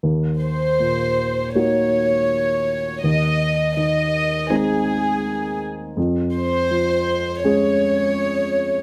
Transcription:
<<
  \new Staff \with { instrumentName = "Violin section" } { \time 4/4 \key ees \dorian \tempo 4 = 82 r8 c''4. des''2 | ees''4 ees''4 aes'4. r8 | r8 c''4. des''2 | }
  \new Staff \with { instrumentName = "Upright piano" } { \clef bass \time 4/4 \key ees \dorian ees,4 bes,4 <bes ees' ges'>2 | ees,4 ees4 <aes c' ees'>2 | f,4 f4 <aes des' aes'>2 | }
>>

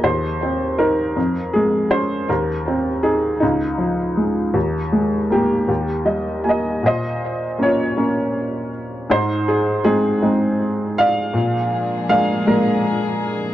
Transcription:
<<
  \new Staff \with { instrumentName = "Upright piano" } { \time 6/8 \key bes \dorian \tempo 4. = 53 << { c''4 bes'4 aes'8 c''8 | bes'4 aes'8 ees'4.~ | ees'4 g'4 ees''8 <ees'' aes''>8 | ees''4 des''2 |
c''8 aes'8 aes'4. f''8~ | f''4 f''8 bes'4. | } \\ { r2. | r2. | r4 bes4. r8 | c''4 f'2 |
ees'4. r4 d''8~ | d''4 r2 | } >> }
  \new Staff \with { instrumentName = "Upright piano" } { \time 6/8 \key bes \dorian ees,8 c'8 ees'8 f,8 aes8 des'8 | ees,8 c'8 ees'8 des,8 f8 aes8 | ees,8 aes8 bes8 ees,8 g8 bes8 | bes,4 <bes des'>8 <bes des'>4 r8 |
aes,4 <aes c' ees'>8 <aes c' ees'>4 r8 | bes,4 <aes bes d'>8 <aes bes d'>4 r8 | }
  \new Staff \with { instrumentName = "String section" } { \time 6/8 \key bes \dorian r2. | r2. | r2. | r2. |
r2. | <f aes bes d' aes'>2. | }
>>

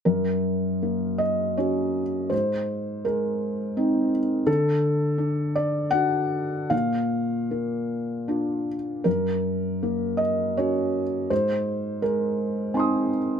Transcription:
\new Staff \with { instrumentName = "Felt piano" } { \time 3/4 \key ges \lydian \tempo 4 = 81 << { ges,4 bes4 <des' ges'>4 | aes,4 aes4 <c' ees'>4 | d4 d'4 <d' fis'>4 | bes,4 bes4 <d' f'>4 |
ges,4 bes4 <des' ges'>4 | aes,4 aes4 <c' ees' aes'' c''' ees'''>4 | } \\ { bes'4. ees''8 des''4 | c''4 bes'4. r8 | a'4. d''8 fis''4 | f''2~ f''8 r8 |
bes'4. ees''8 des''4 | c''4 bes'4. r8 | } >> }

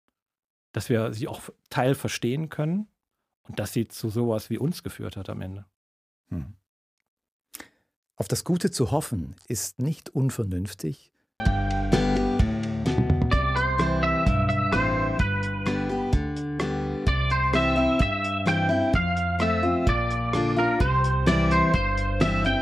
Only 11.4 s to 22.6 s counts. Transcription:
<<
  \new Staff \with { instrumentName = "Clean electric guitar" } { \time 4/4 \key g \major \tempo 4 = 128 g''2. r4 | \key c \major d''8 c''4 e''4 e''8 c''4 | b'2 r2 | d''8 c''8 e''4 e''4 g''4 |
f''4 e''4 d''4. bes'8 | c''4 d''8 c''8 c''4 e''8 g''8 | }
  \new Staff \with { instrumentName = "Steel-string acoustic guitar" } { \time 4/4 \key g \major << { r4 <d g b g'>8 <b g'>8 r2 | \key c \major r4 <e g c' e'>4 r4 <e g c' e'>4 | r4 <d g b g'>8 <b g'>8 r4 <d g b g'>4 | r4 <e g c' e'>8 <c' e'>8 r4 <e g c' e'>8 <c' e'>8 |
r4 <f a c' f'>8 <c' f'>8 r4 <d bes d' f'>8 <d' f'>8 | r4 <e g c' e'>4 r4 <e g c' e'>8 <c' e'>8 | } \\ { g,2 a,4 b,4 | c2 g,2 | g,2 d2 | c2 g,2 |
f,2 bes,2 | c2 g,2 | } >> }
  \new Staff \with { instrumentName = "Upright bass" } { \clef bass \time 4/4 \key g \major g,,2 d,2 | \key c \major c,2 b,,4 a,,4 | g,,2 d,2 | c,2 g,2 |
f,2 bes,,2 | c,2 g,,2 | }
  \new DrumStaff \with { instrumentName = "Drums" } \drummode { \time 4/4 <bd cymr>8 cymr8 <cymr sn>8 cymr8 <bd cymr>8 cymr8 sn16 tommh16 toml16 tomfh16 | <hh bd>8 hh8 <hh ss>4 <hh bd>8 hh8 <hh ss>4 | <hh bd>8 hh8 <hh ss>4 <hh bd>8 hh8 <hh ss>4 | <hh bd>8 hh8 <hh ss>4 <hh bd>8 hh8 <hh ss>4 |
<hh bd>8 hh8 <hh ss>4 <hh bd>8 hh8 <hh ss>4 | <hh bd>8 hh8 <hh sn>8 hh8 <hh bd>8 hh8 <hh sn>8 hh8 | }
>>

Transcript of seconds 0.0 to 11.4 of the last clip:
dass wir sie auch Teil verstehen können und dass sie zu sowas wie uns geführt hat am Ende. Hm. Auf das Gute zu hoffen ist nicht unvernünftig,